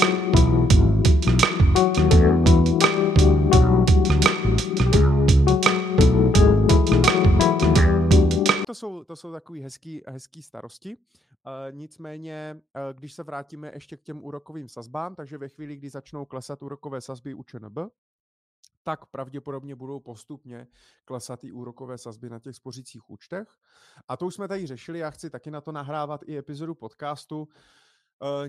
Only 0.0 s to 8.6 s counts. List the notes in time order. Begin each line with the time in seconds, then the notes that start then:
Already playing: F#3 G#3 B3 D#4 E4 F4 F#4 G#4
0.02 cross-stick
0.34 B1 E3 E4, kick, closed hi-hat
0.70 G#1, kick, closed hi-hat
1.05 kick, closed hi-hat
1.22 closed hi-hat
1.27 B1, cross-stick
1.39 cross-stick, closed hi-hat
1.60 F#1, kick
1.75 F#3 F#4, closed hi-hat
1.95 D#2, cross-stick, closed hi-hat
2.11 E2 G3 A3 D4 F#4 A4, kick, closed hi-hat
2.46 E3 E4, kick, closed hi-hat
2.66 closed hi-hat
2.81 G3 G4, cross-stick, closed hi-hat
3.16 D2 G3 A3 D4 F#4, kick, closed hi-hat
3.52 B1 F#3 F#4, kick, closed hi-hat
3.88 kick, closed hi-hat
4.05 closed hi-hat
4.09 D2, cross-stick
4.22 cross-stick, closed hi-hat
4.44 A1
4.58 closed hi-hat
4.77 B1, cross-stick, closed hi-hat
4.86 G4
4.92 C#2 G#3 G#4, kick, closed hi-hat
5.28 kick, closed hi-hat
5.47 F#3 F#4, closed hi-hat
5.63 cross-stick, closed hi-hat
5.98 B1 F#3 A3 B3 D#4 E4 A4, kick, closed hi-hat
6.34 G#1 G#3 G#4, kick, closed hi-hat
6.69 E3 E4, kick, closed hi-hat
6.87 closed hi-hat
6.91 B1, cross-stick
7.04 F#3 F#4, cross-stick, closed hi-hat
7.25 F#1, kick
7.40 E3 E4, closed hi-hat
7.60 D#2, cross-stick, closed hi-hat
7.75 E2 G3 G4, kick, closed hi-hat
8.11 G3 A3 D4 F#4, kick, closed hi-hat
8.31 closed hi-hat
8.46 cross-stick, closed hi-hat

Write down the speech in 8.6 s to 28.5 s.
to jsou, to jsou takový hezký, hezký starosti. Uh, nicméně, uh, když se vrátíme ještě k těm úrokovým sazbám, takže ve chvíli, kdy začnou klesat úrokové sazby u ČNB, tak pravděpodobně budou postupně klesat i úrokové sazby na těch spořících účtech. A to už jsme tady řešili, já chci taky na to nahrávat i epizodu podcastu. Uh,